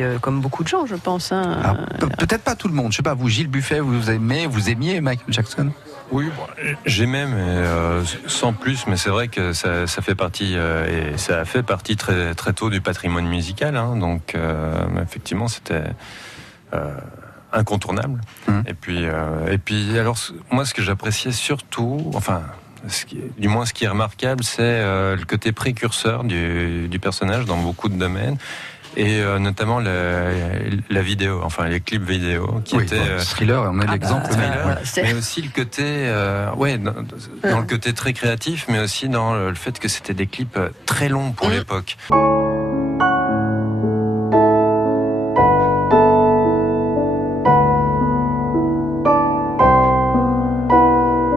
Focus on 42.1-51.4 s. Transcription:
Already playing: D2 A3 D5 A5 D6
42.12 E4 C#5 G#5 C#6
42.72 C#4
43.00 F#5 C#6 F#6
43.28 A2
43.83 A3
44.32 E4 A4 E5 A5
44.85 C#4
45.36 G1 B4 F#5 B5
45.91 B3 A4 E5 A5
46.45 E4
46.96 D4
47.45 D2 B4 F#5 B5
48.01 B3
48.54 E4
49.05 D4 D5 A5 D6
49.59 C2 C5 G5 C6
50.14 B3
50.70 E4 B4 F#5 B5
51.32 D4

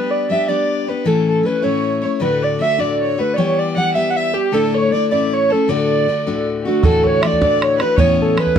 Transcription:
Already playing: G3 B3 D4 G4 B4
0.11 D5
0.30 G3 B3 D4 G4 E5
0.48 G3 B3 D4 G4 D5
0.87 B3 D4 G4 B4
1.05 A2 E3 A3 C#4 E4 A4
1.29 A4
1.43 E3 A3 C#4 B4
1.48 E4
1.62 A2 E3 A3 C#4 E4 C#5
2.02 A3 C#4 E4 C#5
2.20 D2 A2 D3 A3 D4 F#4 B4
2.43 D5
2.59 D3 A3 D4 F#4 E5
2.78 D2 A2 D3 A3 D4 F#4 D5
3.01 C#5
3.18 D3 A3 D4 F#4 B4
3.34 E3 C#5 D5
3.38 G3 B3 G4 C#5
3.59 D5
3.76 E3 G3 B3 G4 F#5
3.94 E3 G3 B3 G4 E5
4.10 F#5
4.15 E5
4.33 G3 B3 G4
4.52 A2 D3 A3 D4 E4 A4
4.74 C#5
4.92 D3 A3 D4 E4 D5
5.11 A2 E3 A3 C#4 E4 D5
5.33 C#5
5.50 A3 C#4 E4 A4
5.68 D2 A2 D3 A3 D4 F#4 D5
6.08 D3 A3 D4 F#4
6.26 D2 A2 D3 A3 D4 F#4
6.61 F#4 G4
6.65 D3 A3 D4 F#4
6.83 D2 A2 E3 A3 D4 F#4 A4, bodhran
7.03 C#5, bodhran
7.22 E3 A3 D4 D5 E5, bodhran
7.26 F#4 D5
7.33 bodhran
7.40 D2 A2 E3 A3 D4 F#4 D5, bodhran
7.61 C#5, bodhran
7.78 D4 F#4 B4, bodhran
7.82 E3 A3
7.96 A2 E3 B3 C#4 E4 C#5, bodhran
8.20 A4, bodhran
8.37 E3 B3 C#4 E4 B4, bodhran
8.47 bodhran
8.56 E4

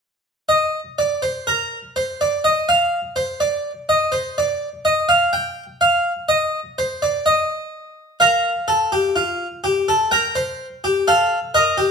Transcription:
0.49 D#5
0.98 D5
1.22 C5
1.47 A#4
1.96 C5
2.21 D5
2.44 D#5
2.69 F5
3.16 C5
3.40 D5
3.89 D#5
4.12 C5
4.38 D5
4.85 D#5
5.09 F5
5.33 G5
5.81 F5
6.29 D#5
6.78 C5
7.02 D5
7.26 D#5
8.20 A#4 F5
8.68 A4
8.92 G4
9.16 F4
9.64 G4
9.88 A4
10.11 A#4 G5
10.35 C5
10.84 G4
11.08 A4 F5
11.54 A#4 D#5
11.78 G4

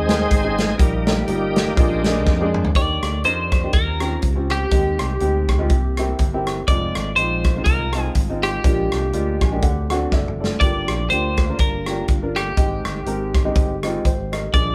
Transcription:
Already playing: D#2 D#3 G#3 C4 D#4 G#4 C5
0.09 G#3 C4 D#4 A#4, snare, closed hi-hat
0.31 G#1, kick, closed hi-hat
0.44 G#3 C4 D#4 G#4
0.58 G#4, snare, closed hi-hat
0.78 A#1 A#2 G3 A#3 D#4 G4, kick, closed hi-hat
1.07 G3 A#3 D#4 A#4, snare, closed hi-hat
1.28 G1 G3 A#3 D#4 F4 G4, closed hi-hat
1.56 snare, closed hi-hat
1.76 A#1 A#2 G#3 A#3 C4 D4 F4, kick, closed hi-hat
2.04 G#3 A#3 D4 G#4, snare, closed hi-hat
2.26 F2, kick, snare
2.41 G#3 A#3 D4 G#4
2.54 mid tom
2.65 floor tom
2.74 D#2 D#3 A#3 D4 D#4 G4 D5, kick, closed hi-hat
3.02 D2, cross-stick, closed hi-hat
3.24 F2 A#3 D4 D#4 A#4 C5, closed hi-hat
3.52 kick, cross-stick, closed hi-hat
3.63 A#3 D4 D#4 G4
3.73 D#2 D#3 C4 C#4 F4 A#4, kick, closed hi-hat
4.00 C4 C#4 F4 G4, cross-stick, closed hi-hat
4.22 C#2, kick, closed hi-hat
4.35 C4 C#4 F4 G4
4.50 G4, cross-stick, closed hi-hat
4.70 D#2 D#3 G#3 C4 D#4 G4, kick, closed hi-hat
4.99 C2, cross-stick, closed hi-hat
5.20 D2 G#3 C4 D#4 G4, closed hi-hat
5.48 kick, cross-stick, closed hi-hat
5.59 G#3 C4 D#4 F4
5.70 C2 C3 A#3 C4 E4, kick, closed hi-hat
5.97 A#3 C4 E4 G4, cross-stick, closed hi-hat
6.19 G1, kick, closed hi-hat
6.33 A#3 C4 E4 G4
6.47 cross-stick, closed hi-hat
6.67 F1 G#3 C4 D#4 F4 D5, kick, closed hi-hat
6.95 G#1, cross-stick, closed hi-hat
7.16 A#1 G#3 C4 D#4 F4 C5, closed hi-hat
7.44 kick, cross-stick, closed hi-hat
7.57 G#3 C4 D#4 F4
7.64 C2 A#4, kick, closed hi-hat
7.93 G#3 C4 D#4 F4, cross-stick, closed hi-hat
8.15 G#1, kick, closed hi-hat
8.30 G#3 C4 D#4 F4
8.43 G4, cross-stick, closed hi-hat
8.64 A#1 A#2 G#3 A#3 D4 F4, kick, closed hi-hat
8.92 C2, cross-stick, closed hi-hat
9.13 D2 G#3 A#3 D4 F4, closed hi-hat
9.41 A#1 G#5, kick, cross-stick, closed hi-hat
9.52 G#3 A#3 D4 G4
9.61 D2 D3 A3 C4 D4 F#4 F#5, kick, closed hi-hat
9.90 A3 C4 D4 F#4 F#5, cross-stick, closed hi-hat
10.12 F#1 A4 D5 E5, kick, snare
10.28 mid tom
10.40 E4 A4 D5, snare
10.60 G1 G2 G3 A#3 D4 F4 G4 D5, kick, closed hi-hat
10.88 A#1, cross-stick, closed hi-hat
11.10 D2 A#3 D4 F4 G4 C5, closed hi-hat
11.37 kick, cross-stick, closed hi-hat
11.49 A#3 D4 F4 A#4
11.59 G1 A#4, kick, closed hi-hat
11.86 A#3 D4 F4 G4, cross-stick, closed hi-hat
12.08 G1, kick, closed hi-hat
12.22 A#3 D4 F4 A#4
12.36 G4, cross-stick, closed hi-hat
12.57 G#1 G#2 G#3 C4 D#4 G4, kick, closed hi-hat
12.85 G1, cross-stick, closed hi-hat
13.06 G#1 G#3 C4 D#4 A#4, closed hi-hat
13.34 kick, cross-stick, closed hi-hat
13.45 G#3 C4 D#4 G4
13.55 G1, kick, closed hi-hat
13.83 G#3 C4 D#4 F4, cross-stick, closed hi-hat
14.05 G#1 G4 C5, kick, closed hi-hat
14.32 A#4 D#5, cross-stick, closed hi-hat
14.53 A#1 A#2 G#3 A#3 D4 F4 G#4 D5, kick, closed hi-hat

